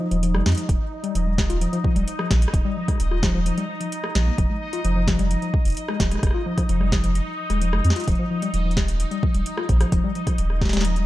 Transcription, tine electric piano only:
0.11 F3
0.23 F3
0.34 G3
0.57 F3
1.04 G3
1.15 F3
1.27 G3
1.50 F4
1.61 F3
1.73 F3
1.84 F3
1.96 G3
2.19 F3
2.65 G3
2.77 F3
2.88 G3
3.11 F4
3.23 F3
3.34 F3
3.46 F3
3.57 G3
3.81 F3
4.15 F3
4.27 A#3
4.38 F3
4.50 G#3
4.73 F4
4.85 F3
4.96 F3
5.08 F3
5.19 G3
5.31 F3
5.42 F3
5.88 G#3
6.00 F3
6.11 G#3
6.34 F4
6.46 F3
6.58 F3
6.69 F3
6.81 G3
6.92 F3
7.04 F3
7.50 G#3
7.61 F3
7.73 G#3
7.96 F4
8.08 F3
8.19 F3
8.31 F3
8.42 G3
8.54 F3
8.65 F3
9.11 G3
9.23 F3
9.35 G3
9.58 F4
9.69 F3
9.81 F3
9.92 F3
10.04 G3
10.15 F3
10.27 F3
10.73 G3
10.85 F3
10.96 G3

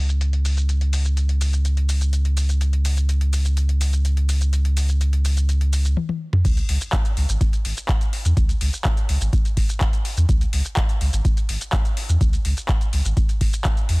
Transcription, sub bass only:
Already playing: C#2
6.45 C#2
6.69 C#2
7.17 C#2
7.29 G#1
7.65 G#1
8.25 E2
8.37 C#2
8.61 C#2
9.09 C#2
9.21 G#1
9.57 G#1
10.17 E2
10.29 C#2
10.53 C#2
11.01 C#2
11.13 G#1
11.49 G#1
12.09 E2
12.21 C#2
12.45 C#2
12.93 C#2
13.05 G#1
13.41 G#1
13.89 E2

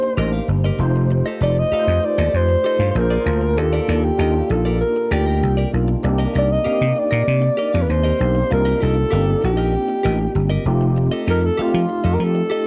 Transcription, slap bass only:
0.17 A1
0.48 G1
0.79 F1
1.41 F1
1.72 muted slap bass stroke
1.87 F2
2.18 D#2
2.34 F2
2.79 G2
2.95 A#1
3.26 D2
3.57 D#2
3.88 D#2
4.19 D#2
4.50 A#1
5.11 D2
5.43 C2
5.74 B1
6.04 C2
6.35 C2
6.66 muted slap bass stroke
6.81 C3
7.12 A#2
7.27 C3
7.74 F2
7.89 D#2
8.20 B1
8.51 C2
8.82 C2
9.12 G1
9.44 A#1
10.05 A1
10.35 G1
10.65 F1
11.27 F2
11.59 muted slap bass stroke
11.74 F3
12.04 F2
12.20 F3

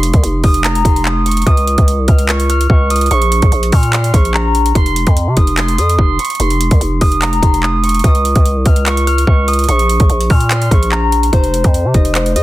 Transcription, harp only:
Already playing: C6 D#6
0.44 D#6
0.64 A#5
0.85 C6
1.06 D#6
1.26 C#6
1.47 D#6
2.08 F6
2.29 C#6
2.49 F6
2.70 C#6
2.90 D#6
3.11 C#6
3.73 F6
3.93 C6
4.14 C#6
4.34 A#5
4.76 C6
5.37 D#6
5.58 C6
5.78 D#6
5.99 C6
6.19 C#6
6.40 C6
7.01 D#6
7.22 A#5
7.43 C6
7.63 D#6
7.83 C#6
8.04 D#6
8.66 F6
8.86 C#6
9.07 F6
9.28 C#6
9.48 D#6
9.69 C#6
10.30 F6
10.51 C6
10.71 C#6
10.92 A#5
11.33 C5
11.94 D#5
12.15 C5
12.36 D#5

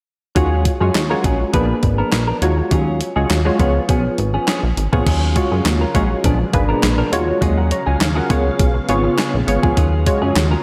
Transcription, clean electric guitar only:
0.35 F#3 C#4 F4 G#4
0.65 muted clean electric guitar stroke
0.81 F#3 C#4 F4 G#4
0.95 muted clean electric guitar stroke
1.10 F#3 C#4 F4 A#4
1.24 F#3 C#4 F4 G#4
1.40 muted clean electric guitar stroke
1.53 F3 B3 D4 G#4
1.69 muted clean electric guitar stroke
1.83 muted clean electric guitar stroke
1.98 F3 B3 D4 A#4
2.12 muted clean electric guitar stroke
2.28 F3 B3 D4 A#4
2.41 muted clean electric guitar stroke
2.57 muted clean electric guitar stroke
2.71 F#3 C#4 F4 G#4
3.00 muted clean electric guitar stroke
3.16 F#3 C#4 F4 G#4
3.30 muted clean electric guitar stroke
3.45 F#3 C#4 F4 G#4
3.59 F3 B3 C#4 G#4
3.75 muted clean electric guitar stroke
3.89 F3 B3 C#4 G#4
4.05 muted clean electric guitar stroke
4.18 muted clean electric guitar stroke
4.34 F3 B3 C#4 G#4
4.48 F3 B3 C#4 G#4
4.63 muted clean electric guitar stroke
4.77 muted clean electric guitar stroke
4.93 F3 B3 C#4 G#4
5.07 F#3 C#4 F4 G#4
5.52 F#3 C#4 F4 G#4
5.81 F#3 C#4 F4 A#4
5.94 F#3 C#4 F4 G#4
6.10 muted clean electric guitar stroke
6.24 F3 B3 D4 G#4
6.40 muted clean electric guitar stroke
6.53 muted clean electric guitar stroke
6.69 F3 B3 D4 A#4
6.83 muted clean electric guitar stroke
6.98 F3 B3 D4 A#4
7.12 muted clean electric guitar stroke
7.27 muted clean electric guitar stroke
7.41 F#3 C#4 F4 G#4
7.71 muted clean electric guitar stroke
7.86 F#3 C#4 F4 G#4
8.15 F#3 C#4 F4 G#4
8.29 G#3 B3 F4 G#4
8.45 muted clean electric guitar stroke
8.59 muted clean electric guitar stroke
8.74 muted clean electric guitar stroke
9.04 muted clean electric guitar stroke
9.18 G#3 B3 F4 G#4
9.33 muted clean electric guitar stroke
9.47 muted clean electric guitar stroke
9.63 G#3 B3 F4 G#4
9.77 F#3 C#4 F4 G#4
10.06 muted clean electric guitar stroke
10.22 F#3 C#4 F4 G#4
10.36 muted clean electric guitar stroke
10.51 F#3 C#4 F4 A#4

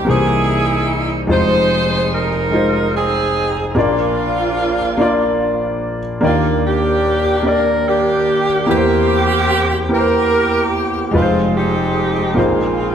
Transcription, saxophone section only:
0.09 D#4 E4 G#4
1.32 D#4 G#4 C5
2.14 D#4 A#4
2.96 C4 D#4 G#4
3.78 A#3 D4 F4
6.25 A#3 D4 F4
6.66 A#3 D4 G4
7.48 A#4
7.88 A#3 D4 G4
8.69 A#3 C4 G4
9.93 G4 A#4
11.15 G#3 C4 F4
11.57 C4 D#4 G4
12.38 G#3 C4 F4

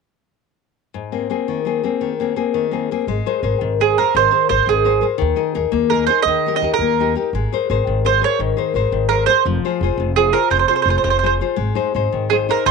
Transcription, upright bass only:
3.07 G#1
3.43 G#1
3.62 G#1
4.15 G#1
4.50 G#1
4.67 G#1
5.21 D#2
5.56 D#2
5.73 D#2
6.25 D#2
6.61 D#2
6.79 D#2
7.33 G#1
7.70 G#1
7.87 G#1
8.39 G#1
8.74 G#1
8.92 G#1
9.45 F1
9.81 F1
9.97 F1
10.51 F1
10.85 F1
11.04 F1
11.58 G#1
11.95 G#1
12.14 G#1
12.66 G#1

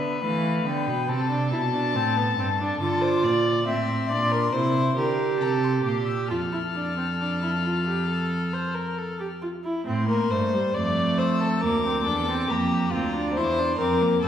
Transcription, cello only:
Already playing: D3
0.24 E3
0.65 D3
0.88 B2
1.09 C3
1.51 B2
1.94 A2
2.38 G2
2.81 D3
3.24 A#2
3.67 A2
4.10 A#2
4.53 C3
4.97 D3
5.41 C3
5.85 A#2
6.30 F2
9.87 A2
10.31 G2
10.75 F2
11.63 D2
12.06 E2
12.51 F2
12.94 D2
13.38 E2
13.80 F2
14.23 G2

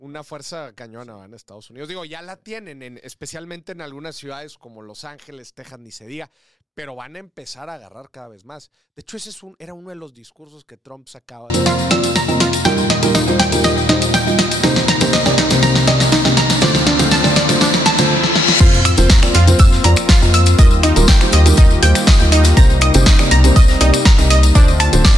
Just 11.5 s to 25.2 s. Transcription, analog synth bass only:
18.60 F2
18.98 F1
19.35 F2
19.60 F2
19.84 F2
20.22 F2
20.59 D#2
20.96 D#1
21.33 D#2
21.58 D#2
21.82 D#2
22.20 D#2
22.57 C2
22.95 G1
23.31 C2
23.56 C2
23.81 C2
24.18 C2
24.55 D2
24.93 D1

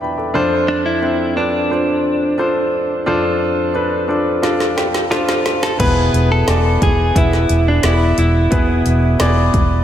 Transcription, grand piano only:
Already playing: D4 E4 G4 B4 D5 E5 G5 A5
0.00 B5
0.18 A4 D5
0.34 F2 F3 D4 F4 A4 C5
1.02 C4 D4 A4 C5
1.36 D4 F4 A4 B4
1.70 D4 F4 A4 C5
2.38 D4 F4 A4 C5
3.06 F2 F3 D4 F4 A4 C5
3.74 D4 F4 A4 B4
4.08 D4 F4 A4 C5 D5
4.42 D4 F4 A4 D5 F5
4.77 G5
5.10 D4 F4 A4 C5 A5
5.45 C6
5.79 B2 B3 E4 G#4 B4
6.47 B3 E4 D5 G#5
7.15 B3 E4 G#4 B4
7.83 B3 E4 G#4 D5
8.51 B2 B3 E4 G#4 B4
9.19 B3 E4 G#4 D5

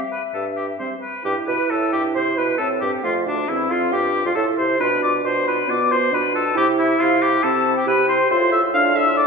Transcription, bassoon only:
0.34 G2
1.25 G2
1.48 B2
1.70 A2
1.92 G2
2.15 C3
2.37 B2
2.59 A2
2.82 G2
3.04 F2
3.27 D2
3.49 E2
3.71 F2
3.93 G2
4.25 F2
4.36 A2
4.58 C3
4.81 B2
5.24 B2
5.69 B2
6.12 B2
6.56 C3
7.00 C3
7.44 C3
7.87 C3
8.31 A2

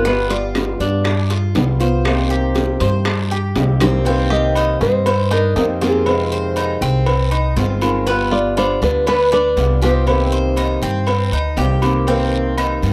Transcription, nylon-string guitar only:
0.07 B4
0.30 D5
4.32 D#5
4.82 C5
5.33 A#4
5.58 A#4
5.83 G#4
8.32 D5
8.58 C5
8.83 B4
9.08 B4
9.33 B4
9.84 C5

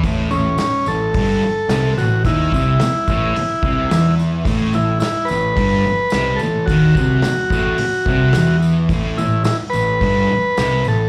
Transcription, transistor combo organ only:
0.31 C#4
0.59 C#4
0.88 A4
1.98 F#4
2.26 E4
4.75 E4
5.00 E4
5.25 B4
6.36 A4
6.66 F#4
9.18 E4
9.44 E4
9.70 B4
10.88 A4

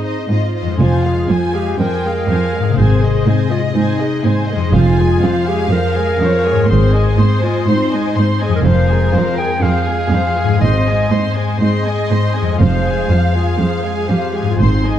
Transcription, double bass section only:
0.80 F1
2.79 G#1
4.74 F1
6.69 G#1
8.65 F1
10.61 G#1
12.61 F1
14.59 G#1

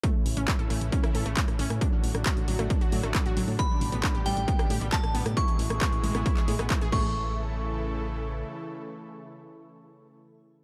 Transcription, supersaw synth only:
0.04 A2 C#3 E3 C#4 E4
1.81 D3 F#3 D4 F#4
3.59 B2 G3 G4
5.37 E3 G#3 E4 G#4
6.92 C#3 E3 A3 E4 A4

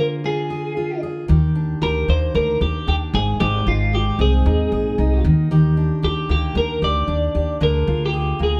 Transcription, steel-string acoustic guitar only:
Already playing: D3 F4 G#4
0.00 A#3
0.24 F4
0.50 G#4
0.77 F4
1.03 G#4
1.28 D#3 G4
1.55 D4
1.82 G4
2.09 A#3
2.35 D4
2.61 G4
2.88 D4
3.14 G#2
3.40 G#2 G#4
3.67 D#4
3.93 G#4
4.19 C4
4.46 D#4
4.72 G#4
4.98 D#4
5.25 D#3
5.51 D#3 G4
5.77 D4
6.02 G4
6.29 A#3
6.56 D4
6.82 G4
7.08 D4
7.35 G4
7.61 D3 G#4
7.87 F4
8.13 G#4
8.39 A#3

